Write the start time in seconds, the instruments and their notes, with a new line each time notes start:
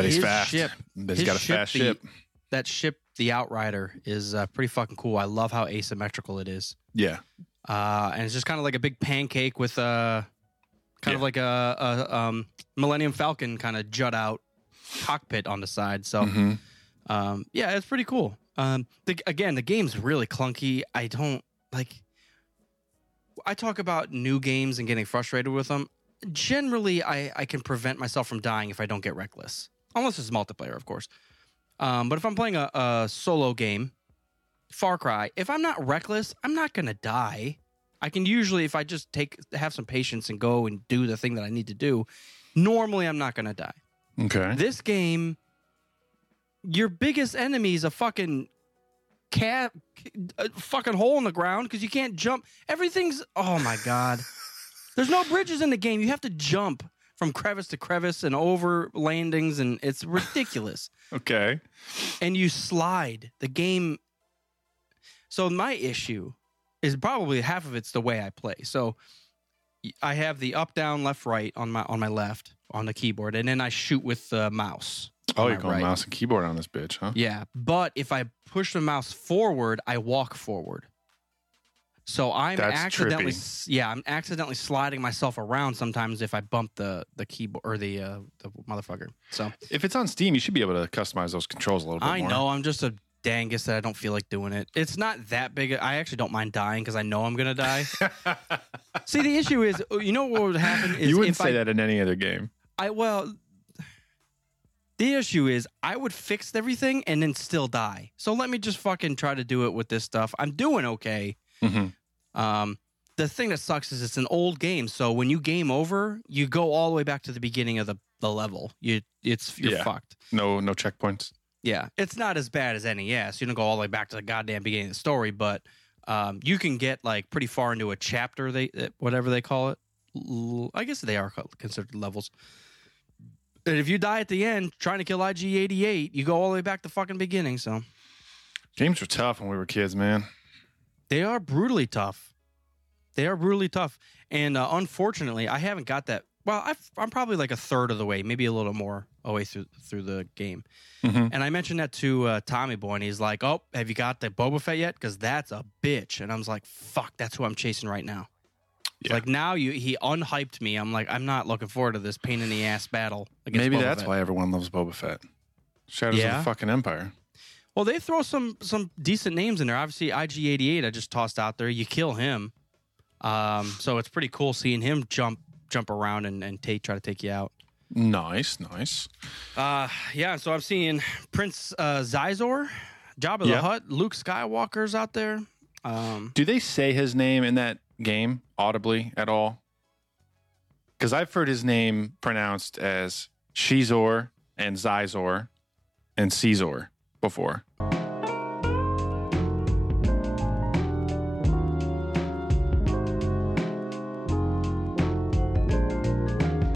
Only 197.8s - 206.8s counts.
Already playing: accordion C3 G#3 F#4, tine electric piano G#3 D#4 F#4 C5, hollow-body jazz guitar G#4
197.92 finger snap, snare, closed hi-hat
198.23 hollow-body jazz guitar A4, closed hi-hat
198.29 hollow-body jazz guitar A#4
198.61 fingered electric bass F1, accordion D#3 F4, tine electric piano F3 C4, hollow-body jazz guitar C5, closed hi-hat
198.65 tine electric piano D#4 G#4
198.98 closed hi-hat
199.31 fingered electric bass F1, tine electric piano F3 D#4, accordion A3 F#4, finger snap, snare, closed hi-hat
199.36 tine electric piano F#4 A4
199.67 fingered electric bass F#1, kick, closed hi-hat
199.90 kick
200.02 fingered electric bass A#1, tine electric piano A#2 G#3, accordion C3 G#3 D4, kick, closed hi-hat
200.06 tine electric piano C4 C5
200.12 tine electric piano D4
200.24 closed hi-hat
200.38 fingered electric bass G#1, tine electric piano G#5, closed hi-hat
200.62 tine electric piano A#5
200.73 fingered electric bass E1, accordion D3 G3 F#5, tine electric piano E3 D4 F#5, finger snap, snare, closed hi-hat
200.77 tine electric piano F#4 G4
201.09 tine electric piano D5, closed hi-hat
201.40 tine electric piano D#3
201.44 fingered electric bass D#2, accordion C#3 F#3 F5, tine electric piano C#4, kick, closed hi-hat
201.49 tine electric piano F4
201.53 tine electric piano F#4
201.80 closed hi-hat
202.14 finger snap, snare, closed hi-hat
202.50 fingered electric bass C#2, kick, closed hi-hat
202.73 kick
202.80 tine electric piano G#3
202.85 fingered electric bass G#1, accordion C3 G#3 F#4, tine electric piano D#4, kick, closed hi-hat
202.89 tine electric piano F#4
202.94 tine electric piano C5
203.07 closed hi-hat
203.21 fingered electric bass F#1, closed hi-hat
203.57 finger snap, snare, closed hi-hat
203.92 closed hi-hat
204.26 fingered electric bass F1, accordion D#3 F4, tine electric piano F3 C4, closed hi-hat
204.30 tine electric piano D#4 G#4
204.64 closed hi-hat
204.96 fingered electric bass F1, tine electric piano F3 D#4, accordion A3 F#4, finger snap, snare, closed hi-hat
205.01 tine electric piano F#4 A4
205.33 fingered electric bass F#1, vibraphone C5 F#5, kick, closed hi-hat
205.55 vibraphone A4 D#5, kick
205.66 fingered electric bass A#1, tine electric piano A#2 G#3, accordion C3 G#3 D4, vibraphone G#4 D5, kick
205.71 tine electric piano D4 C5, closed hi-hat
205.90 vibraphone F4 C5, closed hi-hat
206.04 fingered electric bass A#1, vibraphone F4 A#4, closed hi-hat
206.26 vibraphone D4 G#4, closed hi-hat
206.37 fingered electric bass D#2, accordion C#3 F#3 F5, tine electric piano D#3 C#4, finger snap, snare, closed hi-hat
206.42 tine electric piano F4 F5
206.48 tine electric piano F#4
206.62 kick, snare